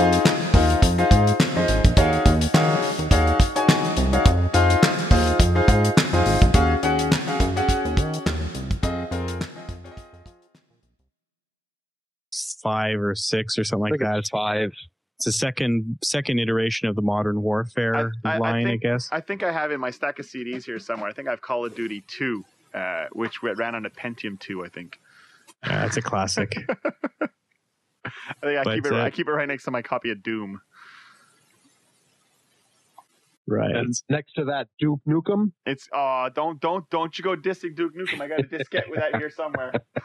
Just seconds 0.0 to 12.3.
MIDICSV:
0, 0, Header, 1, 4, 480
1, 0, Start_track
1, 0, Tempo, 571429
1, 1656, Time_signature, 4, 2, 24, 8
1, 10351, End_track
2, 0, Start_track
2, 0, Title_t, "Grand piano"
2, 0, Program_c, 0, 0
2, 0, Note_on_c, 0, 63, 104
2, 0, Note_on_c, 0, 65, 94
2, 0, Note_on_c, 0, 68, 98
2, 0, Note_on_c, 0, 72, 93
2, 0, Note_on_c, 0, 77, 111
2, 255, Note_off_c, 0, 63, 0
2, 255, Note_off_c, 0, 65, 0
2, 256, Note_off_c, 0, 72, 0
2, 257, Note_off_c, 0, 68, 0
2, 259, Note_off_c, 0, 77, 0
2, 451, Note_on_c, 0, 63, 90
2, 454, Note_on_c, 0, 65, 78
2, 456, Note_on_c, 0, 68, 77
2, 459, Note_on_c, 0, 72, 73
2, 459, Note_on_c, 0, 77, 88
2, 666, Note_off_c, 0, 63, 0
2, 667, Note_off_c, 0, 65, 0
2, 668, Note_off_c, 0, 68, 0
2, 669, Note_off_c, 0, 72, 0
2, 669, Note_off_c, 0, 77, 0
2, 824, Note_on_c, 0, 63, 87
2, 826, Note_on_c, 0, 65, 85
2, 827, Note_on_c, 0, 68, 79
2, 830, Note_on_c, 0, 72, 82
2, 830, Note_on_c, 0, 77, 97
2, 1100, Note_off_c, 0, 63, 0
2, 1101, Note_off_c, 0, 65, 0
2, 1102, Note_off_c, 0, 68, 0
2, 1103, Note_off_c, 0, 72, 0
2, 1103, Note_off_c, 0, 77, 0
2, 1308, Note_on_c, 0, 63, 82
2, 1310, Note_on_c, 0, 65, 72
2, 1311, Note_on_c, 0, 68, 77
2, 1313, Note_on_c, 0, 72, 80
2, 1316, Note_on_c, 0, 75, 92
2, 1513, Note_off_c, 0, 63, 0
2, 1515, Note_off_c, 0, 65, 0
2, 1515, Note_off_c, 0, 68, 0
2, 1516, Note_off_c, 0, 72, 0
2, 1517, Note_off_c, 0, 75, 0
2, 1657, Note_on_c, 0, 63, 99
2, 1657, Note_on_c, 0, 66, 87
2, 1659, Note_on_c, 0, 68, 91
2, 1661, Note_on_c, 0, 73, 93
2, 1664, Note_on_c, 0, 77, 102
2, 1938, Note_off_c, 0, 63, 0
2, 1938, Note_off_c, 0, 66, 0
2, 1939, Note_off_c, 0, 68, 0
2, 1941, Note_off_c, 0, 73, 0
2, 1942, Note_off_c, 0, 77, 0
2, 2132, Note_on_c, 0, 63, 102
2, 2135, Note_on_c, 0, 66, 85
2, 2136, Note_on_c, 0, 68, 96
2, 2139, Note_on_c, 0, 73, 86
2, 2140, Note_on_c, 0, 77, 109
2, 2416, Note_off_c, 0, 63, 0
2, 2418, Note_off_c, 0, 66, 0
2, 2418, Note_off_c, 0, 68, 0
2, 2420, Note_off_c, 0, 73, 0
2, 2420, Note_off_c, 0, 77, 0
2, 2612, Note_on_c, 0, 63, 100
2, 2615, Note_on_c, 0, 66, 85
2, 2616, Note_on_c, 0, 68, 85
2, 2618, Note_on_c, 0, 73, 84
2, 2618, Note_on_c, 0, 77, 105
2, 2826, Note_off_c, 0, 63, 0
2, 2828, Note_off_c, 0, 66, 0
2, 2828, Note_off_c, 0, 68, 0
2, 2829, Note_off_c, 0, 73, 0
2, 2829, Note_off_c, 0, 77, 0
2, 2987, Note_on_c, 0, 63, 83
2, 2987, Note_on_c, 0, 66, 79
2, 2991, Note_on_c, 0, 68, 81
2, 2991, Note_on_c, 0, 73, 83
2, 2993, Note_on_c, 0, 80, 101
2, 3262, Note_off_c, 0, 63, 0
2, 3262, Note_off_c, 0, 66, 0
2, 3264, Note_off_c, 0, 68, 0
2, 3264, Note_off_c, 0, 73, 0
2, 3265, Note_off_c, 0, 80, 0
2, 3465, Note_on_c, 0, 63, 79
2, 3468, Note_on_c, 0, 66, 78
2, 3469, Note_on_c, 0, 68, 75
2, 3471, Note_on_c, 0, 73, 80
2, 3473, Note_on_c, 0, 77, 97
2, 3574, Note_off_c, 0, 63, 0
2, 3575, Note_off_c, 0, 66, 0
2, 3575, Note_off_c, 0, 68, 0
2, 3577, Note_off_c, 0, 73, 0
2, 3578, Note_off_c, 0, 77, 0
2, 3809, Note_on_c, 0, 63, 96
2, 3812, Note_on_c, 0, 65, 99
2, 3813, Note_on_c, 0, 68, 95
2, 3814, Note_on_c, 0, 72, 88
2, 3815, Note_on_c, 0, 77, 123
2, 4094, Note_off_c, 0, 63, 0
2, 4096, Note_off_c, 0, 65, 0
2, 4096, Note_off_c, 0, 68, 0
2, 4097, Note_off_c, 0, 72, 0
2, 4098, Note_off_c, 0, 77, 0
2, 4291, Note_on_c, 0, 63, 83
2, 4293, Note_on_c, 0, 65, 80
2, 4294, Note_on_c, 0, 68, 80
2, 4297, Note_on_c, 0, 72, 77
2, 4298, Note_on_c, 0, 77, 97
2, 4506, Note_off_c, 0, 63, 0
2, 4507, Note_off_c, 0, 65, 0
2, 4507, Note_off_c, 0, 68, 0
2, 4509, Note_off_c, 0, 72, 0
2, 4509, Note_off_c, 0, 77, 0
2, 4663, Note_on_c, 0, 63, 87
2, 4665, Note_on_c, 0, 65, 78
2, 4666, Note_on_c, 0, 68, 85
2, 4669, Note_on_c, 0, 72, 79
2, 4669, Note_on_c, 0, 77, 100
2, 4940, Note_off_c, 0, 63, 0
2, 4941, Note_off_c, 0, 65, 0
2, 4941, Note_off_c, 0, 68, 0
2, 4943, Note_off_c, 0, 72, 0
2, 4943, Note_off_c, 0, 77, 0
2, 5149, Note_on_c, 0, 63, 84
2, 5150, Note_on_c, 0, 65, 77
2, 5154, Note_on_c, 0, 68, 76
2, 5154, Note_on_c, 0, 72, 71
2, 5156, Note_on_c, 0, 77, 89
2, 5354, Note_off_c, 0, 63, 0
2, 5355, Note_off_c, 0, 65, 0
2, 5356, Note_off_c, 0, 68, 0
2, 5356, Note_off_c, 0, 72, 0
2, 5358, Note_off_c, 0, 77, 0
2, 5493, Note_on_c, 0, 61, 93
2, 5497, Note_on_c, 0, 66, 89
2, 5498, Note_on_c, 0, 68, 95
2, 5500, Note_on_c, 0, 77, 113
2, 5646, Note_off_c, 0, 61, 0
2, 5647, Note_off_c, 0, 66, 0
2, 5648, Note_off_c, 0, 68, 0
2, 5649, Note_off_c, 0, 77, 0
2, 5737, Note_on_c, 0, 61, 92
2, 5738, Note_on_c, 0, 66, 77
2, 5740, Note_on_c, 0, 68, 80
2, 5743, Note_on_c, 0, 78, 105
2, 5949, Note_off_c, 0, 61, 0
2, 5949, Note_off_c, 0, 66, 0
2, 5950, Note_off_c, 0, 68, 0
2, 5951, Note_off_c, 0, 78, 0
2, 6106, Note_on_c, 0, 61, 75
2, 6108, Note_on_c, 0, 66, 76
2, 6111, Note_on_c, 0, 68, 73
2, 6114, Note_on_c, 0, 77, 93
2, 6235, Note_off_c, 0, 61, 0
2, 6236, Note_off_c, 0, 66, 0
2, 6237, Note_off_c, 0, 68, 0
2, 6239, Note_off_c, 0, 77, 0
2, 6352, Note_on_c, 0, 61, 105
2, 6356, Note_on_c, 0, 66, 92
2, 6356, Note_on_c, 0, 68, 89
2, 6359, Note_on_c, 0, 78, 116
2, 6897, Note_off_c, 0, 61, 0
2, 6899, Note_off_c, 0, 66, 0
2, 6899, Note_off_c, 0, 68, 0
2, 6901, Note_off_c, 0, 78, 0
2, 7415, Note_on_c, 0, 60, 104
2, 7415, Note_on_c, 0, 65, 97
2, 7419, Note_on_c, 0, 68, 93
2, 7421, Note_on_c, 0, 75, 108
2, 7566, Note_off_c, 0, 60, 0
2, 7567, Note_off_c, 0, 65, 0
2, 7569, Note_off_c, 0, 68, 0
2, 7569, Note_off_c, 0, 75, 0
2, 7654, Note_on_c, 0, 60, 95
2, 7656, Note_on_c, 0, 65, 84
2, 7660, Note_on_c, 0, 68, 83
2, 7661, Note_on_c, 0, 70, 93
2, 7867, Note_off_c, 0, 60, 0
2, 7868, Note_off_c, 0, 65, 0
2, 7870, Note_off_c, 0, 68, 0
2, 7871, Note_off_c, 0, 70, 0
2, 8028, Note_on_c, 0, 60, 78
2, 8030, Note_on_c, 0, 65, 68
2, 8032, Note_on_c, 0, 68, 76
2, 8033, Note_on_c, 0, 75, 85
2, 8156, Note_off_c, 0, 60, 0
2, 8157, Note_off_c, 0, 65, 0
2, 8158, Note_off_c, 0, 68, 0
2, 8158, Note_off_c, 0, 75, 0
2, 8268, Note_on_c, 0, 60, 101
2, 8269, Note_on_c, 0, 65, 96
2, 8270, Note_on_c, 0, 68, 89
2, 8273, Note_on_c, 0, 73, 83
2, 8320, Note_off_c, 0, 73, 0
2, 8329, Note_on_c, 0, 75, 113
2, 8815, Note_off_c, 0, 60, 0
2, 8816, Note_off_c, 0, 65, 0
2, 8816, Note_off_c, 0, 68, 0
2, 8845, Note_off_c, 0, 75, 0
2, 10351, End_track
3, 0, Start_track
3, 0, Title_t, "Analog synth bass"
3, 0, Program_c, 1, 38
3, 0, Note_on_c, 1, 41, 120
3, 157, Note_off_c, 1, 41, 0
3, 453, Note_on_c, 1, 39, 97
3, 634, Note_off_c, 1, 39, 0
3, 694, Note_on_c, 1, 41, 95
3, 874, Note_off_c, 1, 41, 0
3, 933, Note_on_c, 1, 44, 99
3, 1114, Note_off_c, 1, 44, 0
3, 1312, Note_on_c, 1, 41, 86
3, 1390, Note_off_c, 1, 41, 0
3, 1418, Note_on_c, 1, 32, 89
3, 1518, Note_off_c, 1, 32, 0
3, 1550, Note_on_c, 1, 34, 93
3, 1629, Note_off_c, 1, 34, 0
3, 1655, Note_on_c, 1, 39, 118
3, 1835, Note_off_c, 1, 39, 0
3, 1895, Note_on_c, 1, 39, 116
3, 2075, Note_off_c, 1, 39, 0
3, 2135, Note_on_c, 1, 51, 103
3, 2315, Note_off_c, 1, 51, 0
3, 2511, Note_on_c, 1, 39, 97
3, 2590, Note_off_c, 1, 39, 0
3, 2613, Note_on_c, 1, 39, 104
3, 2794, Note_off_c, 1, 39, 0
3, 3337, Note_on_c, 1, 36, 108
3, 3516, Note_off_c, 1, 36, 0
3, 3576, Note_on_c, 1, 41, 102
3, 3756, Note_off_c, 1, 41, 0
3, 3817, Note_on_c, 1, 41, 112
3, 3996, Note_off_c, 1, 41, 0
3, 4293, Note_on_c, 1, 39, 94
3, 4474, Note_off_c, 1, 39, 0
3, 4533, Note_on_c, 1, 41, 95
3, 4714, Note_off_c, 1, 41, 0
3, 4774, Note_on_c, 1, 44, 99
3, 4954, Note_off_c, 1, 44, 0
3, 5150, Note_on_c, 1, 41, 85
3, 5229, Note_off_c, 1, 41, 0
3, 5259, Note_on_c, 1, 32, 85
3, 5358, Note_off_c, 1, 32, 0
3, 5391, Note_on_c, 1, 34, 100
3, 5470, Note_off_c, 1, 34, 0
3, 5496, Note_on_c, 1, 39, 102
3, 5676, Note_off_c, 1, 39, 0
3, 5739, Note_on_c, 1, 39, 100
3, 6018, Note_off_c, 1, 39, 0
3, 6217, Note_on_c, 1, 42, 95
3, 6396, Note_off_c, 1, 42, 0
3, 6595, Note_on_c, 1, 39, 86
3, 6698, Note_on_c, 1, 51, 104
3, 6710, Note_off_c, 1, 39, 0
3, 6877, Note_off_c, 1, 51, 0
3, 6939, Note_on_c, 1, 39, 104
3, 7117, Note_off_c, 1, 39, 0
3, 7180, Note_on_c, 1, 36, 88
3, 7358, Note_off_c, 1, 36, 0
3, 7419, Note_on_c, 1, 41, 111
3, 7598, Note_off_c, 1, 41, 0
3, 7655, Note_on_c, 1, 41, 103
3, 7935, Note_off_c, 1, 41, 0
3, 8139, Note_on_c, 1, 41, 84
3, 8318, Note_off_c, 1, 41, 0
3, 8509, Note_on_c, 1, 41, 92
3, 8589, Note_off_c, 1, 41, 0
3, 8617, Note_on_c, 1, 53, 101
3, 8796, Note_off_c, 1, 53, 0
3, 8991, Note_on_c, 1, 46, 87
3, 9070, Note_off_c, 1, 46, 0
3, 9097, Note_on_c, 1, 34, 87
3, 9197, Note_off_c, 1, 34, 0
3, 9232, Note_on_c, 1, 36, 100
3, 9310, Note_off_c, 1, 36, 0
3, 10351, End_track
4, 0, Start_track
4, 0, Title_t, "Drums"
4, 106, Note_on_c, 9, 42, 80
4, 190, Note_off_c, 9, 42, 0
4, 213, Note_on_c, 9, 38, 119
4, 222, Note_on_c, 9, 39, 95
4, 297, Note_off_c, 9, 38, 0
4, 306, Note_off_c, 9, 39, 0
4, 452, Note_on_c, 9, 36, 107
4, 452, Note_on_c, 9, 46, 78
4, 536, Note_off_c, 9, 36, 0
4, 536, Note_off_c, 9, 46, 0
4, 589, Note_on_c, 9, 42, 51
4, 673, Note_off_c, 9, 42, 0
4, 692, Note_on_c, 9, 36, 108
4, 696, Note_on_c, 9, 42, 104
4, 776, Note_off_c, 9, 36, 0
4, 780, Note_off_c, 9, 42, 0
4, 827, Note_on_c, 9, 42, 37
4, 911, Note_off_c, 9, 42, 0
4, 932, Note_on_c, 9, 36, 104
4, 937, Note_on_c, 9, 42, 75
4, 1016, Note_off_c, 9, 36, 0
4, 1021, Note_off_c, 9, 42, 0
4, 1070, Note_on_c, 9, 42, 59
4, 1154, Note_off_c, 9, 42, 0
4, 1174, Note_on_c, 9, 38, 120
4, 1183, Note_on_c, 9, 39, 81
4, 1258, Note_off_c, 9, 38, 0
4, 1267, Note_off_c, 9, 39, 0
4, 1413, Note_on_c, 9, 42, 70
4, 1497, Note_off_c, 9, 42, 0
4, 1550, Note_on_c, 9, 36, 103
4, 1550, Note_on_c, 9, 42, 50
4, 1634, Note_off_c, 9, 36, 0
4, 1634, Note_off_c, 9, 42, 0
4, 1653, Note_on_c, 9, 42, 89
4, 1655, Note_on_c, 9, 36, 126
4, 1737, Note_off_c, 9, 42, 0
4, 1739, Note_off_c, 9, 36, 0
4, 1787, Note_on_c, 9, 42, 37
4, 1871, Note_off_c, 9, 42, 0
4, 1895, Note_on_c, 9, 36, 108
4, 1895, Note_on_c, 9, 42, 79
4, 1979, Note_off_c, 9, 36, 0
4, 1979, Note_off_c, 9, 42, 0
4, 2027, Note_on_c, 9, 42, 81
4, 2111, Note_off_c, 9, 42, 0
4, 2136, Note_on_c, 9, 38, 127
4, 2145, Note_on_c, 9, 39, 100
4, 2220, Note_off_c, 9, 38, 0
4, 2229, Note_off_c, 9, 39, 0
4, 2372, Note_on_c, 9, 46, 79
4, 2456, Note_off_c, 9, 46, 0
4, 2512, Note_on_c, 9, 42, 49
4, 2596, Note_off_c, 9, 42, 0
4, 2613, Note_on_c, 9, 36, 102
4, 2615, Note_on_c, 9, 42, 97
4, 2697, Note_off_c, 9, 36, 0
4, 2699, Note_off_c, 9, 42, 0
4, 2750, Note_on_c, 9, 42, 37
4, 2834, Note_off_c, 9, 42, 0
4, 2853, Note_on_c, 9, 36, 107
4, 2860, Note_on_c, 9, 42, 86
4, 2937, Note_off_c, 9, 36, 0
4, 2944, Note_off_c, 9, 42, 0
4, 2990, Note_on_c, 9, 42, 56
4, 3074, Note_off_c, 9, 42, 0
4, 3096, Note_on_c, 9, 38, 112
4, 3105, Note_on_c, 9, 39, 90
4, 3180, Note_off_c, 9, 38, 0
4, 3189, Note_off_c, 9, 39, 0
4, 3231, Note_on_c, 9, 42, 34
4, 3315, Note_off_c, 9, 42, 0
4, 3331, Note_on_c, 9, 42, 72
4, 3415, Note_off_c, 9, 42, 0
4, 3470, Note_on_c, 9, 42, 50
4, 3554, Note_off_c, 9, 42, 0
4, 3574, Note_on_c, 9, 42, 96
4, 3575, Note_on_c, 9, 36, 126
4, 3658, Note_off_c, 9, 42, 0
4, 3659, Note_off_c, 9, 36, 0
4, 3814, Note_on_c, 9, 42, 82
4, 3898, Note_off_c, 9, 42, 0
4, 3949, Note_on_c, 9, 42, 72
4, 4033, Note_off_c, 9, 42, 0
4, 4054, Note_on_c, 9, 38, 127
4, 4064, Note_on_c, 9, 39, 96
4, 4138, Note_off_c, 9, 38, 0
4, 4148, Note_off_c, 9, 39, 0
4, 4187, Note_on_c, 9, 42, 39
4, 4271, Note_off_c, 9, 42, 0
4, 4292, Note_on_c, 9, 36, 106
4, 4292, Note_on_c, 9, 46, 83
4, 4376, Note_off_c, 9, 36, 0
4, 4376, Note_off_c, 9, 46, 0
4, 4430, Note_on_c, 9, 42, 57
4, 4514, Note_off_c, 9, 42, 0
4, 4532, Note_on_c, 9, 36, 109
4, 4535, Note_on_c, 9, 42, 104
4, 4616, Note_off_c, 9, 36, 0
4, 4619, Note_off_c, 9, 42, 0
4, 4772, Note_on_c, 9, 36, 100
4, 4779, Note_on_c, 9, 42, 81
4, 4856, Note_off_c, 9, 36, 0
4, 4863, Note_off_c, 9, 42, 0
4, 4910, Note_on_c, 9, 42, 61
4, 4994, Note_off_c, 9, 42, 0
4, 5017, Note_on_c, 9, 38, 114
4, 5026, Note_on_c, 9, 39, 95
4, 5101, Note_off_c, 9, 38, 0
4, 5110, Note_off_c, 9, 39, 0
4, 5154, Note_on_c, 9, 42, 35
4, 5238, Note_off_c, 9, 42, 0
4, 5256, Note_on_c, 9, 46, 66
4, 5340, Note_off_c, 9, 46, 0
4, 5390, Note_on_c, 9, 42, 50
4, 5391, Note_on_c, 9, 36, 108
4, 5474, Note_off_c, 9, 42, 0
4, 5475, Note_off_c, 9, 36, 0
4, 5494, Note_on_c, 9, 42, 89
4, 5496, Note_on_c, 9, 36, 119
4, 5578, Note_off_c, 9, 42, 0
4, 5580, Note_off_c, 9, 36, 0
4, 5737, Note_on_c, 9, 42, 78
4, 5821, Note_off_c, 9, 42, 0
4, 5871, Note_on_c, 9, 42, 78
4, 5955, Note_off_c, 9, 42, 0
4, 5978, Note_on_c, 9, 38, 114
4, 5987, Note_on_c, 9, 39, 99
4, 6062, Note_off_c, 9, 38, 0
4, 6071, Note_off_c, 9, 39, 0
4, 6114, Note_on_c, 9, 42, 36
4, 6198, Note_off_c, 9, 42, 0
4, 6216, Note_on_c, 9, 36, 95
4, 6219, Note_on_c, 9, 42, 76
4, 6300, Note_off_c, 9, 36, 0
4, 6303, Note_off_c, 9, 42, 0
4, 6358, Note_on_c, 9, 42, 48
4, 6442, Note_off_c, 9, 42, 0
4, 6456, Note_on_c, 9, 36, 96
4, 6462, Note_on_c, 9, 42, 92
4, 6540, Note_off_c, 9, 36, 0
4, 6546, Note_off_c, 9, 42, 0
4, 6598, Note_on_c, 9, 42, 36
4, 6682, Note_off_c, 9, 42, 0
4, 6697, Note_on_c, 9, 36, 112
4, 6704, Note_on_c, 9, 42, 78
4, 6781, Note_off_c, 9, 36, 0
4, 6788, Note_off_c, 9, 42, 0
4, 6835, Note_on_c, 9, 42, 56
4, 6919, Note_off_c, 9, 42, 0
4, 6940, Note_on_c, 9, 38, 113
4, 6949, Note_on_c, 9, 39, 81
4, 7024, Note_off_c, 9, 38, 0
4, 7033, Note_off_c, 9, 39, 0
4, 7179, Note_on_c, 9, 42, 66
4, 7263, Note_off_c, 9, 42, 0
4, 7315, Note_on_c, 9, 36, 97
4, 7316, Note_on_c, 9, 42, 46
4, 7399, Note_off_c, 9, 36, 0
4, 7400, Note_off_c, 9, 42, 0
4, 7419, Note_on_c, 9, 36, 120
4, 7420, Note_on_c, 9, 42, 89
4, 7503, Note_off_c, 9, 36, 0
4, 7504, Note_off_c, 9, 42, 0
4, 7662, Note_on_c, 9, 42, 70
4, 7746, Note_off_c, 9, 42, 0
4, 7797, Note_on_c, 9, 42, 78
4, 7881, Note_off_c, 9, 42, 0
4, 7903, Note_on_c, 9, 38, 123
4, 7912, Note_on_c, 9, 39, 89
4, 7987, Note_off_c, 9, 38, 0
4, 7996, Note_off_c, 9, 39, 0
4, 8137, Note_on_c, 9, 36, 105
4, 8139, Note_on_c, 9, 42, 70
4, 8221, Note_off_c, 9, 36, 0
4, 8223, Note_off_c, 9, 42, 0
4, 8279, Note_on_c, 9, 42, 48
4, 8363, Note_off_c, 9, 42, 0
4, 8376, Note_on_c, 9, 36, 107
4, 8381, Note_on_c, 9, 42, 91
4, 8460, Note_off_c, 9, 36, 0
4, 8465, Note_off_c, 9, 42, 0
4, 8516, Note_on_c, 9, 42, 38
4, 8600, Note_off_c, 9, 42, 0
4, 8616, Note_on_c, 9, 36, 105
4, 8624, Note_on_c, 9, 42, 78
4, 8700, Note_off_c, 9, 36, 0
4, 8708, Note_off_c, 9, 42, 0
4, 8754, Note_on_c, 9, 42, 56
4, 8838, Note_off_c, 9, 42, 0
4, 8859, Note_on_c, 9, 38, 109
4, 8868, Note_on_c, 9, 39, 90
4, 8943, Note_off_c, 9, 38, 0
4, 8952, Note_off_c, 9, 39, 0
4, 9096, Note_on_c, 9, 42, 58
4, 9180, Note_off_c, 9, 42, 0
4, 9232, Note_on_c, 9, 42, 47
4, 9316, Note_off_c, 9, 42, 0
4, 10351, End_track
0, 0, End_of_file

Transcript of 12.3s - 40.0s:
five or six or something I like that. it's five. It's the second second iteration of the Modern Warfare I- I- I line, I, think- guess. I think I have in my stack of CDs here somewhere. I think I have Call of Duty Two, uh, which ran on a Pentium Two. I think. Yeah, it's a classic. I think I But, keep it. uh, I keep it right next to my copy of Doom. right. And next to that, Duke Nukem. It's uh don't don't don't you go dissing Duke Nukem. I got a diskette with that here somewhere.